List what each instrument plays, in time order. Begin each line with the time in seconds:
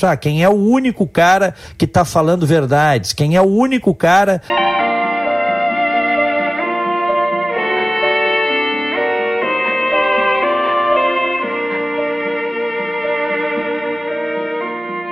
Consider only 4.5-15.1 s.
Already playing: grand piano A#2 F3 D5, cello F4
4.57 grand piano F3, violin G5
4.79 grand piano A#3, cello D4, violin F5
5.03 grand piano F3
5.24 cello C4, grand piano D5
5.48 grand piano F3
5.70 grand piano A#2, cello D4
5.93 grand piano A#3
6.17 grand piano D5
6.39 grand piano F3
6.61 grand piano A#3, cello F4
6.86 grand piano F3
7.08 grand piano D5
7.32 grand piano F3
7.49 violin A#4
7.55 grand piano D2, cello F#4, violin A4
7.80 grand piano A2
8.02 cello F#4, grand piano D5
8.25 grand piano A2
8.48 grand piano C4, cello D4
8.72 grand piano A2
8.95 cello F#4, violin A#4, grand piano D5
9.18 grand piano A2
9.42 grand piano D#2, cello D#4, violin C5
9.67 grand piano A#2
9.92 cello G4, grand piano D5
10.17 grand piano A#2
10.42 grand piano F2, cello F4, violin D5
10.67 grand piano C3
10.92 grand piano D#5
10.96 violin C5
11.18 grand piano C3
11.44 grand piano A#2, cello D4
11.48 violin A#4
11.71 grand piano F3
11.98 grand piano D5
12.25 grand piano F3
12.51 grand piano A#3, cello D4
12.79 grand piano F3
13.04 grand piano D5
13.30 grand piano F3
13.56 grand piano A#2
13.85 grand piano A#3
14.07 cello D#4, grand piano D5
14.36 grand piano F3
14.61 grand piano A#3, cello F4
14.89 grand piano F3